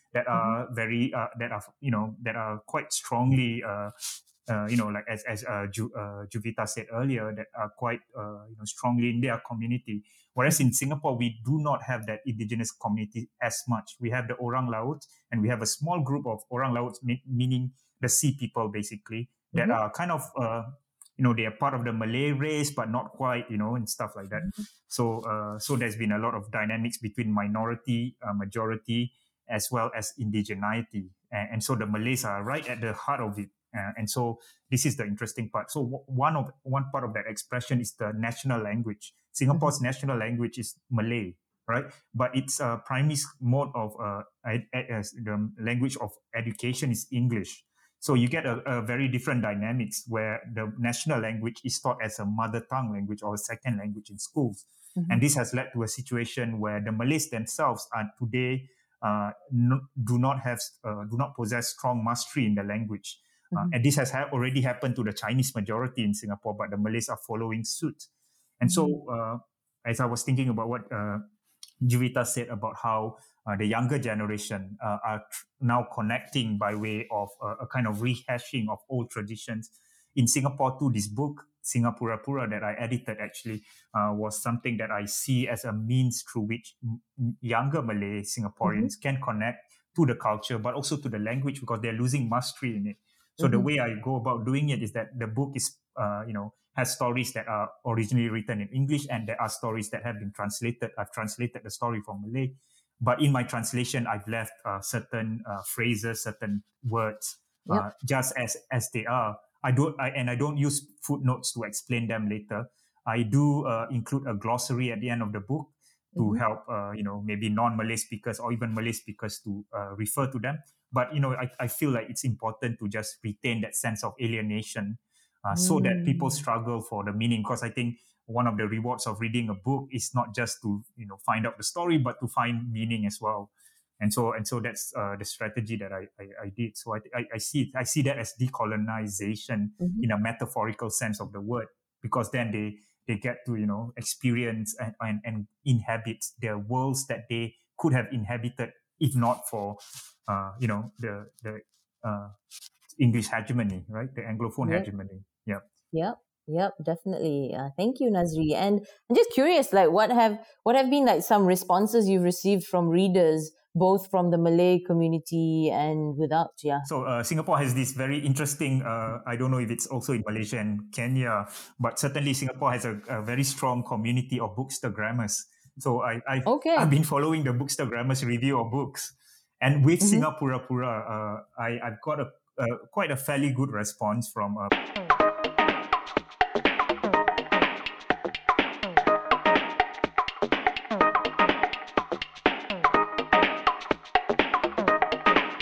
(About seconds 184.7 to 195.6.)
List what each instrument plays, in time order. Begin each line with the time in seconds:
Already playing: fm bass G#1
184.72 kick, snare, percussion blips, shaker
184.86 shaker
184.96 closed hi-hat, mid tom
185.10 percussion blips, shaker
185.20 fm bass G#1, synth stab G#3 D#4 D#5, kick, shaker
185.44 fm bass G#1, closed hi-hat
185.58 synth stab G#3 D#4 D#5, snare, mid tom, percussion blips, shaker
185.68 kick, snare, shaker
185.83 shaker
185.93 closed hi-hat, percussion blips
186.07 shaker
186.17 kick, shaker
186.31 shaker
186.41 closed hi-hat, percussion blips
186.55 fm bass F#1, shaker
186.65 kick, snare, shaker
186.79 percussion blips, shaker
186.89 fm bass C#2, closed hi-hat
187.04 fm bass D#1, mid tom, shaker
187.14 fm bass G#1, synth stab G#3 D#4 D#5, kick, shaker
187.28 percussion blips
187.38 fm bass G#1, closed hi-hat
187.52 synth stab G#3 D#4 D#5, snare, mid tom, shaker
187.62 kick, snare, percussion blips, shaker
187.76 shaker
187.86 closed hi-hat
188.00 shaker
188.10 kick, percussion blips, shaker
188.25 fm bass D#1, shaker
188.35 fm bass G#1, closed hi-hat
188.49 percussion blips, shaker
188.59 kick, snare, shaker
188.73 shaker
188.83 closed hi-hat, mid tom
188.97 percussion blips, shaker
189.07 fm bass G#1, synth stab G#3 D#4 D#5, kick, shaker
189.31 fm bass G#1, closed hi-hat, percussion blips
189.45 synth stab G#3 D#4 D#5, snare, mid tom, shaker
189.55 kick, snare, shaker
189.70 shaker
189.80 closed hi-hat, percussion blips
189.94 shaker
190.04 kick, shaker
190.18 percussion blips, shaker
190.28 closed hi-hat
190.42 fm bass F#1, shaker
190.52 kick, snare, shaker
190.67 percussion blips, shaker
190.76 fm bass D#1, closed hi-hat
190.91 mid tom, shaker
191.01 fm bass G#1, synth stab G#3 D#4 D#5, kick, shaker
191.15 percussion blips
191.25 fm bass G#1, closed hi-hat
191.39 synth stab G#3 D#4 D#5, snare, mid tom, shaker
191.49 kick, snare, shaker
191.63 percussion blips, shaker
191.73 closed hi-hat
191.87 shaker
191.97 kick, percussion blips, shaker
192.12 fm bass D#1, shaker
192.22 fm bass G#1, closed hi-hat
192.36 shaker
192.46 kick, snare, percussion blips, shaker
192.60 shaker
192.70 closed hi-hat, mid tom
192.84 percussion blips, shaker
192.94 fm bass G#1, synth stab G#3 D#4 D#5, kick, shaker
193.18 fm bass G#1, closed hi-hat
193.33 synth stab G#3 D#4 D#5, snare, mid tom, percussion blips, shaker
193.43 kick, snare, shaker
193.57 shaker
193.67 closed hi-hat, percussion blips
193.81 shaker
193.91 kick, shaker
194.05 shaker
194.15 closed hi-hat, percussion blips
194.29 fm bass F#1, shaker
194.39 kick, snare, shaker
194.54 percussion blips, shaker
194.64 fm bass C#2, closed hi-hat
194.78 fm bass D#1, mid tom, shaker
194.88 fm bass G#1, synth stab G#3 D#4 D#5, kick, shaker
195.02 percussion blips
195.12 fm bass G#1, closed hi-hat
195.26 synth stab G#3 D#4 D#5, snare, mid tom, shaker
195.36 kick, snare, percussion blips, shaker
195.50 shaker